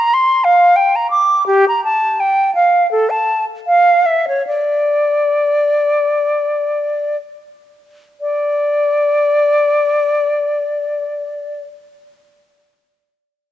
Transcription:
Already playing: A#5
0.13 C6
0.44 F5
0.76 G5
0.95 A#5
1.10 D6
1.46 G4
1.68 A#5
1.84 A5
2.20 G5
2.55 F5
2.91 A4
3.09 A5
3.66 F5
4.05 E5
4.28 C#5
4.46 D5
8.20 D5

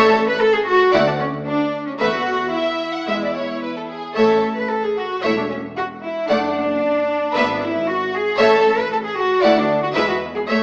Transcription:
Already playing: A1 A3 A4 C#5 E5
0.28 B4
0.41 A4
0.55 G#4
0.67 F#4
0.92 D2 A3 E4 D5 F#5
1.07 D4
1.20 C#4
1.46 D4
1.87 C#4
1.99 E2 A3 F#4 B4 E5
2.53 E4 E5
2.94 F#5
3.07 E2 G#3 E5
3.23 D5
3.35 C#5
3.62 B4
3.76 A4
3.90 G#4
4.15 A1 A3 A4 C#5 E5
4.57 B4
4.70 A4
4.84 G#4
4.97 F#4
5.22 E1 A3 E4 C#5 E5
5.36 D4
5.50 C#4
5.77 F#4
6.03 E4
6.28 F#1 A3 D4 D5 F#5
7.34 G#1 B3 B4 E5
7.62 E4
7.88 F#4
8.14 G#4
8.38 A1 A3 A4 C#5 E5
8.78 B4
8.91 A4
9.04 G#4
9.17 F#4
9.41 D2 A3 E4 D5 F#5
9.56 D4
9.82 F#4
9.94 E2 G#3 E4 B4 E5
10.08 F#4
10.36 G#4
10.48 A1 A3 A4 C#5 E5

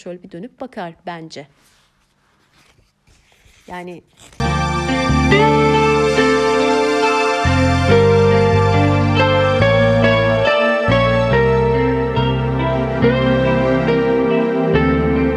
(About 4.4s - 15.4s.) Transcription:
Already playing: A#3 D4 A4 D6
4.44 D2 F3 C5 F5 A5
4.88 C4
5.09 D2
5.30 D2 D4 A4
5.39 A5
5.74 A4
6.17 C4 A4
6.60 D4
7.03 A4
7.45 F1 C4
7.87 G1 G3 A#3 G5
7.91 A#4
8.31 A#3
8.53 G1
8.74 G1 D4
9.17 A4 C5
9.60 A1 A4 C#5 E5 E6
10.02 E4 C#5
10.45 A4 D5
10.88 A#1 C#4 C#5
11.31 C2 E3 G3 A#3 C4 G4 A#4
11.74 C4
12.16 C2 A#4
12.59 E4
13.02 C2 C4 C5
13.45 E4
13.87 C4 A#4
14.30 E4
14.74 D2 D3 F3 A3 C4 F4 A4
15.16 C4

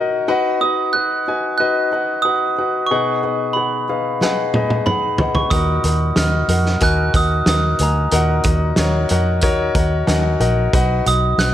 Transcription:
Already playing: D#4 F#4 A#4 C#5 D#5 F#5 G#5
0.28 D#4 F#4 B4 F#5
0.61 D#4 F#4 B4 D#5 D#6
0.93 D#4 F#4 B4 D#5 F#6
1.28 D#4 F#4 B4 G#5
1.58 D#4 F#4 B4 D#5 F#6
1.92 D#4 F#4 B4 F#5
2.22 D#4 F#4 B4 F#5 D#6
2.58 D#4 F#4 B4 F#5
2.87 C#6
2.91 B2 D#4 G#4 B4 F#5
3.23 D#4 G#4 B4 F#5
3.53 D#4 G#4 B4 F#5 B5
3.89 D#4 G#4 B4 F5
4.21 D#4 G#4 B4 F#5, snare
4.54 D#4 G#4 B4 D#5, high tom
4.70 high tom
4.86 D#4 G#4 B4 F#5 B5, mid tom
5.18 D#4 G#4 B4 F#5, floor tom
5.35 C#6, floor tom
5.50 D#2 A#2 D#4 F#4 A#4 F#5 D#6, kick, closed hi-hat
5.84 D#2 D#4 F#4 A#4 F#5, closed hi-hat
6.16 D#2 D#4 F#4 A#4 D#5 F6, snare, closed hi-hat
6.48 F2 D#4 F#4 A#4 F#5, closed hi-hat
6.66 snare
6.80 D#2 D#4 F#4 A#4 G#5 F#6, kick, closed hi-hat
7.14 D#2 D#4 F#4 A#4 F#5 D#6, kick, closed hi-hat
7.46 D#2 D#4 F#4 A#4 F#5 D#6, snare, closed hi-hat
7.79 D2 D#4 F#4 A#4 G#5, closed hi-hat
7.83 A#5
8.11 D#2 A#2 D#4 F#4 A#4 F#5, closed hi-hat
8.43 D#2 D#4 F#4 A#4 D#5, kick, closed hi-hat
8.76 D#2 D#4 F#4 A#4 C#5, snare, closed hi-hat
9.09 F2 D#4 F#4 A#4 F#5, closed hi-hat
9.41 D#2 D#4 F#4 A#4 C#5, kick, closed hi-hat
9.75 D#2 D#4 F#4 A#4 F#5 A#5, kick, closed hi-hat
10.07 D#2 D#4 F#4 A#4 F#5 G#5, snare, closed hi-hat
10.23 F#5
10.40 A#1 D#4 F#4 A#4 D#5 F#5, closed hi-hat
10.73 B1 D#4 F#4 B4 F#5, kick, closed hi-hat
11.06 B1 D#4 F#4 B4 F#5 D#6, closed hi-hat
11.38 B1 D#4 F#4 B4 F#5 F#6, snare, closed hi-hat

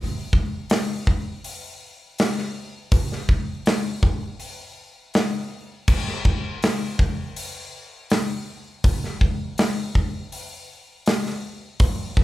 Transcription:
0.33 kick
0.70 snare, open hi-hat
1.07 kick
1.44 open hi-hat
2.18 snare, open hi-hat
2.38 snare
2.92 kick, open hi-hat
3.12 snare
3.29 kick
3.66 snare, open hi-hat
4.03 kick
4.40 open hi-hat
5.14 snare, open hi-hat
5.88 kick, crash
6.08 snare
6.25 kick
6.62 snare, open hi-hat
6.99 kick
7.36 open hi-hat
8.10 snare, open hi-hat
8.84 kick, open hi-hat
9.04 snare
9.21 kick
9.58 snare, open hi-hat
9.95 kick
10.32 open hi-hat
11.06 snare, open hi-hat
11.26 snare
11.80 kick, open hi-hat
12.17 kick

